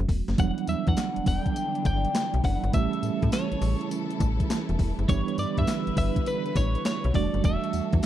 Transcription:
0.09 fm bass E1, kick, open hi-hat
0.28 fm bass F#1, snare, closed hi-hat
0.38 fm bass E1, string section D3 E3 D4 E4, tine electric piano E3 F#3 G3 B3 D4, clean electric guitar F#5, kick, closed hi-hat, tambourine
0.58 closed hi-hat
0.67 fm bass E2, clean electric guitar E5, closed hi-hat, tambourine
0.87 fm bass E2, clean electric guitar F#5, kick, closed hi-hat
0.97 snare, clap, closed hi-hat, tambourine
1.16 fm bass E1, closed hi-hat
1.26 fm bass E1, clean electric guitar F#5, kick, open hi-hat, tambourine
1.39 clean electric guitar G5
1.46 kick, closed hi-hat
1.56 closed hi-hat, tambourine
1.75 closed hi-hat
1.85 fm bass G1, clean electric guitar G5, kick, closed hi-hat, tambourine
2.05 closed hi-hat
2.15 snare, clap, closed hi-hat, tambourine
2.34 fm bass B1, closed hi-hat
2.44 fm bass F#1, clean electric guitar F#5, kick, open hi-hat
2.64 fm bass G1, closed hi-hat
2.73 fm bass A1, string section C#3 A4, tine electric piano E3 G3 A3 C#4 G4, clean electric guitar E5, kick, closed hi-hat, tambourine
2.93 closed hi-hat
3.03 fm bass A2, closed hi-hat, tambourine
3.22 fm bass A2, kick, closed hi-hat
3.32 clean electric guitar C#5, snare, clap, closed hi-hat, tambourine
3.52 fm bass A1, closed hi-hat
3.62 fm bass A1, open hi-hat, tambourine
3.81 closed hi-hat
3.91 closed hi-hat, tambourine
4.10 closed hi-hat
4.20 fm bass A1, kick, closed hi-hat, tambourine
4.40 kick, closed hi-hat
4.50 snare, clap, closed hi-hat, tambourine
4.69 fm bass E1, closed hi-hat
4.79 fm bass E1, kick, open hi-hat
4.99 fm bass F#1, closed hi-hat
5.08 fm bass G1, string section D3 B4, tine electric piano E3 G3 B3 D4 G4, clean electric guitar C#5, kick, closed hi-hat, tambourine
5.28 closed hi-hat
5.38 fm bass G2, clean electric guitar D5, closed hi-hat, tambourine
5.57 fm bass G2, clean electric guitar E5, kick, closed hi-hat
5.67 snare, clap, closed hi-hat, tambourine
5.87 fm bass G1, closed hi-hat
5.97 fm bass G1, clean electric guitar E5, kick, open hi-hat, tambourine
6.16 kick, closed hi-hat
6.26 clean electric guitar B4, closed hi-hat, tambourine
6.46 closed hi-hat
6.56 fm bass A1, clean electric guitar C#5, kick, closed hi-hat, tambourine
6.75 closed hi-hat
6.85 clean electric guitar C#5, snare, clap, closed hi-hat, tambourine
7.04 fm bass B1, closed hi-hat
7.14 fm bass E1, tine electric piano E3 G3 A3 D4 F#4, string section G3 F#4 A4, clean electric guitar D5, kick, open hi-hat
7.34 fm bass F#1, closed hi-hat
7.44 fm bass E1, clean electric guitar E5, kick, closed hi-hat, tambourine
7.64 closed hi-hat
7.73 fm bass E2, closed hi-hat, tambourine
7.93 fm bass E2, kick, closed hi-hat

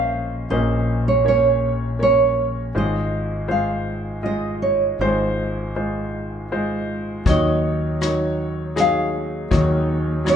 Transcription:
Already playing: fretless electric bass A#1, grand piano A#1 A#2 A#3 C#4 C5 D#5, nylon-string guitar F5
0.50 grand piano A#1 A#2 A#3 C#4 C5, fretless electric bass A#1, nylon-string guitar D#5
1.08 nylon-string guitar C#5
1.25 grand piano A#3 C#4 C#5, nylon-string guitar C#5
1.99 grand piano A#3 C#4 C#5, nylon-string guitar C#5
2.75 grand piano G#1 G#2 G#3 F4 C5, fretless electric bass G#1, nylon-string guitar D#5
3.48 grand piano G#3 F4 C5, nylon-string guitar F5
4.23 grand piano G#3 F4 D#5, nylon-string guitar D#5
4.62 nylon-string guitar C#5
4.99 fretless electric bass G#1, grand piano G#1 G#2 G#3 F4 C5, nylon-string guitar C5
5.76 grand piano G#3 F4 C5
6.52 grand piano G#3 F4 C5
7.25 fretless electric bass D#2, grand piano D#2 D#3 F#3 D#4 C#5, nylon-string guitar D#5, kick, closed hi-hat
8.01 grand piano F#3 D#4 C#5, cross-stick, closed hi-hat
8.76 grand piano F#3 D#4 G#4, cross-stick, closed hi-hat
8.80 nylon-string guitar F5
9.51 grand piano D#2 D#3 F#3 D#4 C#5, fretless electric bass D#2, kick, closed hi-hat
10.25 grand piano F#3 D#4 C#5, cross-stick, closed hi-hat
10.29 nylon-string guitar D#5

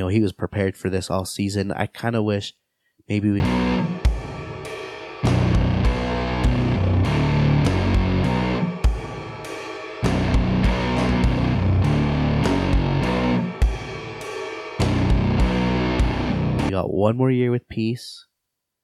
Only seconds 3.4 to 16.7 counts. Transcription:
3.43 picked electric bass B1, distorted electric guitar B2 F#3 B3, crash
4.05 kick, crash
4.65 crash
5.23 picked electric bass B0, distorted electric guitar B1 F#2 B2, snare, crash
5.55 kick
5.84 picked electric bass B1, distorted electric guitar B2 F#3 B3, kick, crash
6.44 picked electric bass B0, distorted electric guitar B1 F#2 B2, kick, crash
6.75 picked electric bass B0, distorted electric guitar B1 F#2
7.04 picked electric bass D1, distorted electric guitar D2 A2 D3, crash
7.64 picked electric bass F#1, distorted electric guitar F#2 C#3 F#3, snare, crash
7.94 kick
8.23 picked electric bass B1, distorted electric guitar B2 F#3 B3, crash
8.84 kick, crash
9.44 crash
10.03 picked electric bass B0, distorted electric guitar B1 F#2 B2, snare, crash
10.34 kick
10.63 picked electric bass B1, distorted electric guitar B2 F#3 B3, kick, crash
10.97 snare
11.09 floor tom
11.23 picked electric bass B0, distorted electric guitar B1 F#2 B2, kick, crash
11.53 picked electric bass B0, distorted electric guitar B1 F#2
11.82 picked electric bass D1, distorted electric guitar D2 A2 D3, crash
12.42 picked electric bass F#1, distorted electric guitar F#2 C#3 F#3, snare, crash
12.73 kick
13.01 picked electric bass B1, distorted electric guitar B2 F#3 B3, crash
13.62 kick, crash
14.21 crash
14.80 picked electric bass B0, distorted electric guitar B1 F#2 B2, snare, crash
15.10 kick
15.39 picked electric bass B1, distorted electric guitar B2 F#3 B3, kick, crash
15.99 picked electric bass B0, distorted electric guitar B1 F#2 B2, kick, crash
16.30 picked electric bass B0, distorted electric guitar B1 F#2
16.59 picked electric bass D1, distorted electric guitar D2 A2 D3, crash

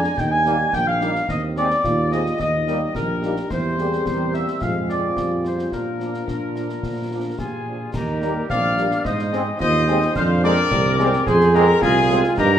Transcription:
Already playing: euphonium D4, woodwind section G#5
0.04 snare
0.18 tuba D#2, euphonium D#4, woodwind section G5, concert bass drum, snare
0.31 woodwind section G#5
0.46 french horn section G3 A#3 D#4, trombone section G3 A#3, trumpet section A#4, snare
0.73 tuba A#1, euphonium A#3, woodwind section G5, concert bass drum, snare
0.87 woodwind section F5
1.01 french horn section G3 A#3 D#4, trombone section G3 A#3, trumpet section A#4, snare
1.15 snare
1.29 tuba D#2, euphonium C4, woodwind section D#5, concert bass drum, snare
1.56 french horn section G#3 C4 D#4, trombone section G#3 C4, trumpet section G#4, woodwind section D5, snare
1.70 snare
1.84 tuba D#2, euphonium F4, concert bass drum, snare
2.12 trombone section G#3 C4, french horn section G#3 C4 D#4, trumpet section G#4, woodwind section D#5, snare
2.26 snare
2.39 tuba D#2, euphonium D#4, woodwind section D#5, concert bass drum, snare
2.67 french horn section G3 A#3 D#4, trombone section G3 A#3, trumpet section A#4, snare
2.95 tuba A#1, euphonium G4, woodwind section A#4, concert bass drum, snare
3.23 trombone section G3 A#3, french horn section G3 A#3 D#4, trumpet section A#4, snare
3.36 snare
3.50 tuba E2, french horn section G3 C4 G4, euphonium E4, trumpet section A#4, woodwind section C5, concert bass drum, snare, crash
3.78 trombone section G3 A#3, euphonium G#4, snare
3.92 snare
4.06 tuba E2, euphonium G4, concert bass drum, snare
4.34 trombone section G3 A#3, woodwind section E5, snare
4.48 snare
4.61 tuba F2, french horn section G#3 C4 F4, euphonium F4, trumpet section G#4, woodwind section F5, concert bass drum, snare
4.89 trombone section G#3 C4, woodwind section D5, snare
5.17 tuba F2, french horn section G3, concert bass drum, snare
5.45 trombone section G#3 C4, woodwind section C5, snare
5.59 snare
5.72 tuba A#2, french horn section F3 D4 F4, euphonium D4, woodwind section A#4, trumpet section A#4, concert bass drum, snare
6.00 trombone section F3 D4, snare
6.14 snare
6.28 tuba A#2, euphonium D4, concert bass drum, snare
6.56 trombone section F3 D4, snare
6.69 snare
6.83 tuba A#2, concert bass drum, snare
7.11 trombone section F3 D4, euphonium F4
7.38 tuba A#2, woodwind section F4, euphonium G4, trumpet section G#4, piccolo G#5, concert bass drum, snare
7.68 trombone section F3 D4
7.93 tuba D#2, euphonium D#4, woodwind section G4, trumpet section A#4, piccolo A#5, concert bass drum, snare, crash
8.22 french horn section G3 A#3 A#4, trombone section G3 A#3, snare
8.49 tuba A#1, euphonium C4, woodwind section D5, trumpet section F5, piccolo F6, concert bass drum, snare
8.77 trombone section G3 A#3, french horn section G3 A#3 A#4, euphonium D4, snare
8.91 snare
9.05 tuba G#2, euphonium D#4, woodwind section C5, trumpet section D#5, piccolo D#6, concert bass drum, snare
9.19 snare
9.33 trombone section G#3 C4, french horn section G#3 C4 G#4, snare
9.60 tuba D#2, euphonium F4, woodwind section C5, trumpet section D#5, piccolo D#6, concert bass drum, snare
9.88 trombone section G#3 C4, french horn section G#3 C4 G#4, euphonium D#4, snare
10.02 snare
10.15 tuba F2, euphonium D4, woodwind section C5, trumpet section F5, piccolo F6, concert bass drum, snare, crash
10.43 trombone section G#3 C4, french horn section G#3 C4 G#4, woodwind section A#4, trumpet section D5, piccolo D6, snare
10.71 tuba C2, euphonium C4, concert bass drum, snare
10.99 trombone section G#3 C4, french horn section G#3 C4 G#4, snare
11.13 snare
11.27 tuba F2, woodwind section G#4, euphonium G#4, trumpet section C5, piccolo C6, concert bass drum, snare
11.41 snare
11.54 french horn section G#3 C4 G#4, trombone section G#3 C4, woodwind section G4, trumpet section A#4, piccolo A#5, snare
11.81 tuba C2, euphonium F4, woodwind section F4, trumpet section G#4, piccolo G#5, concert bass drum, snare
12.10 trombone section G#3 C4, french horn section G#3 C4 G#4, snare
12.24 snare
12.38 tuba G2, euphonium D#4, woodwind section G4, trumpet section A#4, piccolo A#5, concert bass drum, snare, crash

